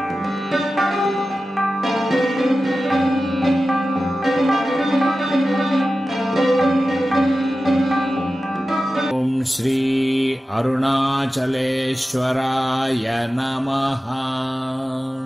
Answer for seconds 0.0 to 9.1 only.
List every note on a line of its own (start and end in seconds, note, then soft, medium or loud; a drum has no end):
0.00 1.33 G2 medium
0.00 1.92 D3 medium
0.00 0.16 G3 medium
0.10 tabla ke medium
0.16 0.75 G3 medium
0.24 0.49 G4 soft
0.24 tabla te medium
0.38 tabla te medium
0.51 0.76 D4 medium
0.51 tabla ke medium
0.65 tabla te medium
0.75 2.49 G3 medium
0.75 0.90 F4 medium
0.75 tabla na medium
0.91 1.29 G4 medium
1.05 tabla ke medium
1.18 tabla te medium
1.30 3.66 G2 medium
1.30 1.55 G4 soft
1.30 tabla tin medium
1.57 tabla na medium
1.83 2.10 A3 medium
1.83 tabla te medium
1.93 4.24 D3 medium
1.97 tabla te medium
2.11 2.38 B3 medium
2.11 tabla ke medium
2.24 tabla te medium
2.37 2.64 C4 medium
2.37 tabla te medium
2.49 3.08 G3 medium
2.49 tabla te medium
2.64 2.85 B3 medium
2.64 tabla ke medium
2.77 tabla te medium
2.84 2.90 D4 medium
2.90 3.43 C4 medium
2.90 tabla na medium
2.90 tabla ge medium
3.08 4.82 G3 medium
3.17 tabla ge medium
3.42 4.24 C4 medium
3.42 tabla tin medium
3.42 tabla ge medium
3.66 5.97 G2 medium
3.66 tabla na medium
3.96 4.21 G4 soft
3.96 tabla tin medium
3.96 tabla ge medium
4.22 6.53 D3 medium
4.22 4.36 B3 medium
4.22 tabla na medium
4.36 4.50 C4 medium
4.36 tabla ke medium
4.49 4.64 A3 medium
4.49 tabla na medium
4.65 4.76 B3 medium
4.75 4.91 D4 medium
4.75 tabla ke medium
4.82 5.39 G3 medium
4.91 5.03 C4 medium
5.01 5.17 D#4 medium
5.01 tabla na medium
5.19 5.31 D4 medium
5.28 5.43 C4 medium
5.28 tabla ke medium
5.39 7.11 G3 medium
5.39 tabla te medium
5.45 5.57 B3 medium
5.54 5.70 D4 medium
5.54 tabla tin medium
5.71 5.82 C4 medium
5.80 tabla na medium
5.98 8.26 G2 medium
6.07 6.35 A3 medium
6.07 tabla te medium
6.19 tabla te medium
6.33 6.60 B3 loud
6.33 tabla ke medium
6.46 tabla te medium
6.54 8.84 D3 medium
6.59 6.87 C4 loud
6.59 tabla na medium
6.59 tabla ge medium
6.85 7.14 B3 medium
6.85 tabla ge medium
7.11 7.69 G3 medium
7.11 7.64 C4 medium
7.11 tabla na medium
7.11 tabla ge medium
7.39 7.64 G4 soft
7.39 tabla te medium
7.65 9.11 G3 medium
7.65 8.39 C4 medium
7.65 tabla tin medium
7.65 tabla ge medium
7.91 8.15 G4 soft
7.91 tabla na medium
8.17 tabla tin medium
8.17 tabla ge medium
8.26 9.11 G2 medium
8.43 tabla na medium
8.55 tabla ke medium
8.68 8.94 D#4 medium
8.68 tabla te medium
8.84 9.11 D3 medium
8.95 9.11 D4 medium
8.95 tabla te medium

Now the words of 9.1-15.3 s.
श्री अरुणाचलेश्वराय नमः।